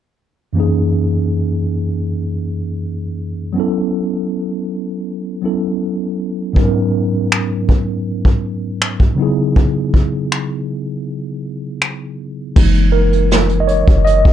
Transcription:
0.53 F#2 E3 A#3
0.57 C#4 D#4 G#4
3.53 F#3 B3 C#4
3.58 E4 A4
5.42 F#3 B3 C#4 E4 A4
6.53 G#2 F#3 B3, kick
6.57 C#4 D#4 A#4
7.32 finger snap
7.69 kick
8.25 kick
8.82 finger snap
9.00 kick
9.15 C#3 F#3 B3
9.20 D#4 E4 G#4
9.56 kick
9.94 kick
10.32 finger snap
11.82 finger snap
12.56 F#1 E3 G#3 A#3 D#4, kick, crash
12.75 closed hi-hat
12.92 A#4
13.13 closed hi-hat
13.31 snare, closed hi-hat
13.49 closed hi-hat
13.60 D#5
13.67 C#5, closed hi-hat
13.87 F#1, kick, closed hi-hat
14.05 D#5, closed hi-hat
14.25 F#1, kick

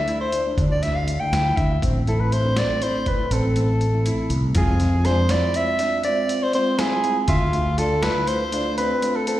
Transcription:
Already playing: A3 D4 E4 E5
0.08 E4, closed hi-hat
0.21 C5
0.32 D4, closed hi-hat
0.46 A3 D4 E4
0.57 D2 D4, kick, closed hi-hat
0.72 D5
0.83 A3 D4 E4 E5, snare, closed hi-hat
0.95 F5
1.08 closed hi-hat
1.20 A3 D4 E4 G5
1.32 D2 E4, snare, closed hi-hat
1.56 D2 E5, kick, closed hi-hat
1.82 A1 C4, kick, closed hi-hat
2.07 A3 C4 E4 A4, closed hi-hat
2.20 B4
2.31 A3 C4 E4 C5, closed hi-hat
2.44 A3 C4 D4
2.57 C4 D5, snare, closed hi-hat
2.82 E4 C5, closed hi-hat
3.06 C4 B4, kick, closed hi-hat
3.18 A3 C4 E4
3.31 A1 C4 A4, closed hi-hat
3.56 A3 C4 E4, closed hi-hat
3.81 closed hi-hat
3.93 A3 C4 E4
4.06 E4, closed hi-hat
4.30 C2, closed hi-hat
4.55 F2 G#3 C4 F4 G#4, kick, closed hi-hat
4.80 snare, closed hi-hat
5.05 G#3 C4 D4 F4 C5, snare, closed hi-hat
5.29 E4 D5, snare, closed hi-hat
5.54 G#3 C4 F4 E5, closed hi-hat
5.79 D4, snare, closed hi-hat
6.04 G#3 C4 F4 D5, closed hi-hat
6.29 closed hi-hat
6.43 C5
6.53 G#3 C4 F4 C5, closed hi-hat
6.79 E4 G#4, snare, closed hi-hat
7.02 G#3 C4 F4, closed hi-hat
7.28 D2 F4 E5, kick, closed hi-hat
7.53 A3 D4 F4, closed hi-hat
7.78 D4 A4, closed hi-hat
8.02 A3 D4 E4 F4 B4, snare, closed hi-hat
8.27 C5, closed hi-hat
8.52 A3 D4 F4, closed hi-hat
8.78 C4 B4, closed hi-hat
9.02 A3 D4 F4, closed hi-hat
9.16 A4
9.27 C4 A4, closed hi-hat

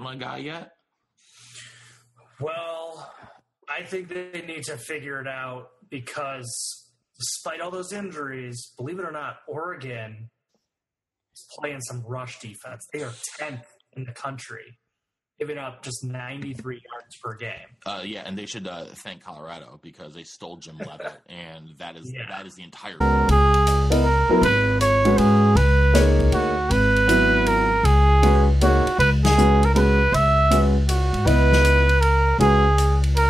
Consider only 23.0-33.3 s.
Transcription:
Already playing: C#2 G#3 B3 C#4 F#4 A#4
23.28 C#2 G#4, ride
23.54 ride
23.67 hi-hat pedal, ride
23.90 B3 E4 A#4 D#5, ride
24.04 A#4
24.29 F#3 B3 E4 A#4, muted upright bass stroke
24.41 G#1 B4, ride
24.81 C#5, hi-hat pedal, ride
25.05 G#3 C#4 F#4 B4, ride
25.18 G#2 G#4, ride
25.55 C#2 B4, ride
25.94 A#3 D#4 G#4 C#5, snare, hi-hat pedal, ride
26.19 kick, ride
26.32 D2 F#4, ride
26.70 G#1 B4, ride
26.96 ride
27.08 F#3 B3 E4 B4, hi-hat pedal, ride
27.46 A#4, ride
27.83 C#2 G#4, ride
28.23 G#3 C#4 F#4 B4, ride
28.61 A#3 D#4 F#4 G#4 C#5, hi-hat pedal, ride
28.86 muted upright bass stroke, ride
28.98 C#2 B4, ride
29.24 G#4, snare, ride
29.37 G#3 C#4 F#4 B4, hi-hat pedal
29.63 A#4, ride
29.74 G#3 C#4 F#4 G#4 A#4 B4, ride
30.12 C#2 E5, ride
30.50 G#3 C#4 F#4 B4, hi-hat pedal, ride
30.88 F#4, hi-hat pedal, ride
31.13 G#2, ride
31.26 C#2 B3 E4 B4 D#5, ride
31.52 snare
31.65 hi-hat pedal, ride
31.89 ride
32.01 A#4, ride
32.38 C#2 G#3 C#4 F#4 G#4 B4, ride
32.78 hi-hat pedal, ride
33.04 ride
33.16 A#4, ride

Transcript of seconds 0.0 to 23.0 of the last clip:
on a guy yet? Well, I think they need to figure it out because despite all those injuries, believe it or not, Oregon playing some rush defense. They are 10th in the country, giving up just 93 yards per game. Uh, yeah, and they should uh, thank Colorado because they stole Jim Leavitt, and that is Yeah. that is the entire